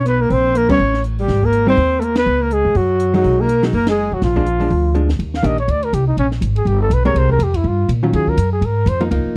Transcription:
Already playing: B1
0.06 B3 B4, closed hi-hat
0.21 A#3 A#4
0.30 A#1 C4 C5, open hi-hat
0.55 A#3 A#4, closed hi-hat
0.69 G3 B3 C#4 C#5, kick, crash
0.79 A1
0.94 snare
1.04 closed hi-hat
1.19 G3 G4, open hi-hat
1.28 G#1, snare, open hi-hat
1.43 A#3 A#4, kick
1.53 closed hi-hat
1.67 G3 C4 D#4 C5
1.77 D#2, open hi-hat
1.99 A3 A#3 A4, closed hi-hat
2.04 A#4
2.16 B3 B4, snare, ride
2.26 C#2
2.41 A#3 A#4
2.51 G#3 G#4, closed hi-hat
2.65 F2
2.75 F#2 F#3 F#4, open hi-hat
3.00 closed hi-hat
3.14 F#3 G#3 D#4 F#4, open hi-hat
3.24 B1, open hi-hat
3.40 A#3 A#4
3.49 closed hi-hat
3.63 F#3 G#3 D#4, snare, open hi-hat
3.73 F#1 A#3 A#4, open hi-hat
3.87 G#3 G#4, snare, ride
4.12 F2 F#3 F#4
4.22 A#1 F3 F4, snare, open hi-hat
4.36 F3 G#3 D4, kick
4.46 closed hi-hat
4.60 F3 G#3 D4, open hi-hat
4.70 D2, open hi-hat
4.95 F3 G#3 D4, closed hi-hat
5.09 snare, open hi-hat
5.19 D#2, ride
5.34 F5, snare
5.43 A#1 D#3 A#3 D4 G4 D#5, hi-hat pedal, ride
5.58 C#5, ride
5.68 D2 D5, ride
5.83 A#4, ride
5.93 C2 G4, hi-hat pedal, ride
6.08 D#4
6.17 A#1 C#4, ride
6.31 snare
6.41 G#1, hi-hat pedal, ride
6.56 G#4, ride
6.65 G1 G4, ride
6.82 A4
6.90 B1 B4, hi-hat pedal, ride
7.05 G#3 C4 G4 A#4 C#5, ride
7.14 C2 C5, ride
7.29 A#4, kick
7.39 F2, hi-hat pedal, ride
7.43 G4
7.54 E4, kick, ride
7.64 G2 F4
7.89 A#2, hi-hat pedal, ride
8.03 D#3 F#3 C#4 F4
8.13 D#2 G#4, ride
8.27 A#4, muted upright bass stroke, kick
8.37 F#2, hi-hat pedal, ride
8.53 G#4
8.61 G#2, ride
8.65 A#4
8.86 F2 C5, hi-hat pedal, ride
9.00 F3 A#3 D#4, ride
9.11 C#2 F3 A#3 D#4, ride
9.25 muted upright bass stroke

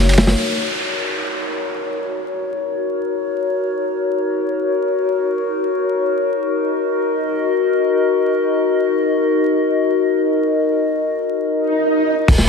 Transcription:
Already playing: F#1 D#4 F#4 A#4 C#5
0.09 snare, closed hi-hat, open hi-hat
0.14 snare, closed hi-hat
0.18 snare, closed hi-hat, open hi-hat
0.27 snare, open hi-hat
0.36 D#4 F#4 A#4 C#5, downlifter
6.33 D#5
11.54 swell
12.28 D#1 D#4 F#4 A#4 C#5, kick, open hi-hat, crash, sub drop
12.38 snare

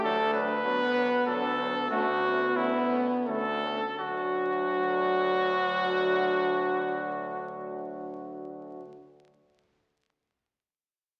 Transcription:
Already playing: A3
0.03 D2 F#3 D4 A4
0.34 F#3 D4 B4
0.65 D2 F#3 B3 D4
0.96 F#3 D4
1.27 D2 F#3 D4 A4
1.59 F#3 D4
1.91 D2 A3 C#4 F#4
2.23 A3 B3 C#4
2.56 D2 A3 C#4 E4
2.92 A3 C#4
3.27 D2 A3 C#4 A4
3.64 A3 C#4
4.00 D2 D3 F#3 A3 F#4

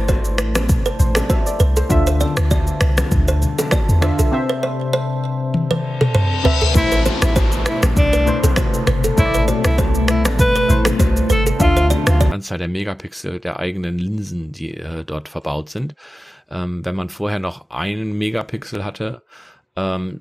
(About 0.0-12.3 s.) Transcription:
Already playing: G1 A3 E4 A4 B4 C5
0.08 C5, kick, high bongo, shaker
0.25 shaker
0.38 A1, finger snap, cross-stick, shaker
0.55 finger snap, cross-stick, low bongo, shaker
0.69 kick, low conga, shaker
0.86 B4, shaker
0.99 A1 C5, low conga, shaker
1.15 A4 D5, finger snap, cross-stick, low bongo, shaker
1.30 C5 E5, kick, high bongo, shaker
1.46 D5, shaker
1.60 C2 B4, shaker
1.77 A4 C5, shaker
1.89 D2 D3 D4 F4 E5, kick, low conga, shaker
2.07 C5, shaker
2.21 D5, low bongo, shaker
2.37 D2, finger snap, cross-stick, shaker
2.51 D5, kick, high bongo, shaker
2.67 shaker
2.81 C2, finger snap, cross-stick, shaker
2.98 finger snap, cross-stick, low bongo, shaker
3.11 D2, kick, low conga, shaker
3.28 C5, shaker
3.42 low conga, shaker
3.59 A4, low bongo, shaker
3.71 D5, finger snap, kick, cross-stick, high bongo, shaker
3.89 E2, shaker
4.01 D3 D4 F4 C5 E5, finger snap, cross-stick, shaker
4.19 B1 A4, shaker
4.31 C3 C4 C5 E5
4.49 B4
4.63 C5
4.93 C5
5.54 high tom, reverse cymbal
5.71 B4, high tom
6.01 A4, mid tom
6.15 C5, mid tom
6.44 C3 C4 B4 E5, floor tom
6.62 A4, floor tom
6.74 A1 B2 C3 A3 E4 A4 C5, kick, downlifter, low conga, shaker
6.92 B4, shaker
7.06 C5, high bongo, low bongo, shaker
7.22 A1 E4, finger snap, cross-stick, low bongo, shaker
7.36 C5, kick, high bongo, shaker
7.52 shaker
7.66 E4, finger snap, cross-stick, shaker
7.83 A1, finger snap, cross-stick, low bongo, shaker
7.97 C2 D4, kick, low conga, shaker
8.13 B4, shaker
8.26 A3 E4 B4 C5, low conga, shaker
8.43 B1 A4, low bongo, shaker
8.56 C5, finger snap, kick, cross-stick, high bongo, shaker
8.74 shaker
8.87 G1 B4, finger snap, cross-stick, shaker
9.04 A4, shaker
9.16 A1 A3 E4 C5 C#5, kick, low conga, shaker
9.25 D5
9.34 B4, shaker
9.48 C5, high bongo, low bongo, shaker
9.64 C2 E4, finger snap, cross-stick, low bongo, shaker
9.78 C5, kick, high bongo, shaker
9.95 shaker
10.08 E4, finger snap, cross-stick, shaker
10.25 A1, finger snap, cross-stick, low bongo, shaker
10.39 B4, kick, low conga, shaker
10.56 B4, shaker
10.68 A1 A3 E4 B4 C5, low conga, shaker
10.85 A4, finger snap, cross-stick, low bongo, shaker
10.99 C2 C5, kick, high bongo, shaker
11.17 shaker
11.30 G1 A4 B4, shaker
11.47 A4, shaker
11.59 D2 D3 D4 F4 E5, kick, low conga, shaker
11.77 C5, shaker
11.90 D5, high bongo, low bongo, shaker
12.07 D2 F4, finger snap, cross-stick, low bongo, shaker
12.21 D5, kick, high bongo, shaker

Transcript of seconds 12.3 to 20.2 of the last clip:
Anzahl der Megapixel der eigenen Linsen, die äh, dort verbaut sind. Ähm, wenn man vorher noch einen Megapixel hatte, ähm,